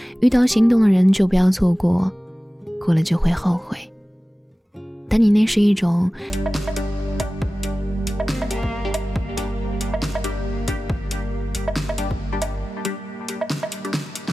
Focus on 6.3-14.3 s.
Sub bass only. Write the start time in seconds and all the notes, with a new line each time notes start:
Already playing: G1
6.55 G1
7.42 G1
8.07 G1
9.37 G1
10.03 G1
10.90 G1
11.55 G1